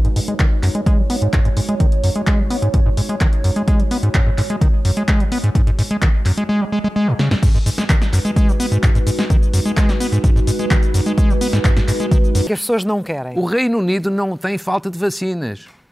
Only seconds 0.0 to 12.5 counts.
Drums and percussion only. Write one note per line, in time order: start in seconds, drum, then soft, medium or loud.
0.05 closed hi-hat soft
0.16 open hi-hat loud
0.28 closed hi-hat medium
0.39 kick loud
0.39 clap loud
0.39 closed hi-hat medium
0.63 clap soft
0.63 open hi-hat medium
0.75 closed hi-hat soft
0.86 kick loud
0.86 closed hi-hat medium
1.10 open hi-hat loud
1.22 closed hi-hat soft
1.33 kick loud
1.33 clap loud
1.33 closed hi-hat medium
1.45 closed hi-hat soft
1.57 open hi-hat medium
1.69 closed hi-hat soft
1.80 kick loud
1.80 closed hi-hat medium
1.92 closed hi-hat soft
2.04 open hi-hat loud
2.16 closed hi-hat soft
2.27 kick loud
2.27 clap loud
2.27 closed hi-hat medium
2.50 open hi-hat medium
2.62 closed hi-hat medium
2.74 kick loud
2.74 closed hi-hat medium
2.97 open hi-hat loud
3.09 closed hi-hat medium
3.21 kick loud
3.21 clap loud
3.21 closed hi-hat medium
3.33 closed hi-hat soft
3.44 open hi-hat medium
3.56 closed hi-hat soft
3.68 kick loud
3.68 closed hi-hat medium
3.80 closed hi-hat soft
3.91 open hi-hat loud
4.03 closed hi-hat medium
4.15 kick loud
4.15 clap loud
4.15 closed hi-hat medium
4.38 clap soft
4.38 open hi-hat medium
4.50 closed hi-hat medium
4.61 kick loud
4.61 closed hi-hat medium
4.85 open hi-hat loud
4.97 closed hi-hat medium
5.08 kick loud
5.08 clap loud
5.08 closed hi-hat medium
5.20 closed hi-hat soft
5.32 open hi-hat medium
5.44 closed hi-hat medium
5.55 kick loud
5.55 closed hi-hat medium
5.67 closed hi-hat soft
5.79 open hi-hat loud
5.91 closed hi-hat medium
6.02 kick loud
6.02 clap loud
6.02 closed hi-hat medium
6.26 clap soft
6.26 open hi-hat medium
6.37 closed hi-hat medium
7.19 snare medium
7.31 snare loud
7.43 kick loud
7.43 closed hi-hat medium
7.43 crash loud
7.43 cabasa soft
7.55 cabasa soft
7.66 open hi-hat loud
7.66 cabasa medium
7.78 snare medium
7.78 closed hi-hat medium
7.78 cabasa soft
7.89 kick loud
7.89 clap loud
7.89 closed hi-hat medium
7.89 cabasa soft
8.02 snare medium
8.02 closed hi-hat soft
8.02 cabasa soft
8.13 clap soft
8.13 open hi-hat medium
8.13 cabasa medium
8.25 closed hi-hat medium
8.25 cabasa soft
8.36 kick loud
8.36 closed hi-hat medium
8.36 cabasa soft
8.49 cabasa soft
8.60 open hi-hat loud
8.60 cabasa medium
8.72 closed hi-hat medium
8.72 cabasa soft
8.83 kick loud
8.83 clap loud
8.83 closed hi-hat medium
8.83 cabasa soft
8.95 closed hi-hat soft
8.95 cabasa soft
9.07 open hi-hat medium
9.07 cabasa medium
9.19 snare medium
9.19 closed hi-hat medium
9.19 cabasa soft
9.30 kick loud
9.30 closed hi-hat medium
9.30 cabasa soft
9.43 cabasa soft
9.54 open hi-hat loud
9.54 cabasa medium
9.66 closed hi-hat medium
9.66 cabasa soft
9.77 kick loud
9.77 clap loud
9.77 closed hi-hat medium
9.77 cabasa soft
9.89 snare medium
9.89 closed hi-hat soft
9.89 cabasa soft
10.00 open hi-hat medium
10.00 cabasa medium
10.12 closed hi-hat medium
10.12 cabasa soft
10.24 kick loud
10.24 closed hi-hat medium
10.24 cabasa soft
10.37 cabasa soft
10.47 open hi-hat loud
10.47 cabasa medium
10.59 closed hi-hat medium
10.59 cabasa soft
10.71 kick loud
10.71 clap loud
10.71 closed hi-hat medium
10.71 cabasa soft
10.83 closed hi-hat soft
10.83 cabasa soft
10.94 open hi-hat loud
10.94 cabasa medium
11.06 closed hi-hat medium
11.06 cabasa soft
11.18 kick loud
11.18 closed hi-hat medium
11.18 cabasa soft
11.30 cabasa soft
11.41 open hi-hat loud
11.41 cabasa medium
11.53 snare medium
11.53 closed hi-hat medium
11.53 cabasa soft
11.65 kick loud
11.65 clap loud
11.65 closed hi-hat medium
11.65 cabasa soft
11.77 snare medium
11.77 closed hi-hat soft
11.77 cabasa soft
11.88 clap soft
11.88 open hi-hat loud
11.88 cabasa medium
12.00 closed hi-hat medium
12.00 cabasa soft
12.11 kick loud
12.11 closed hi-hat medium
12.11 cabasa soft
12.24 cabasa soft
12.35 open hi-hat loud
12.35 cabasa medium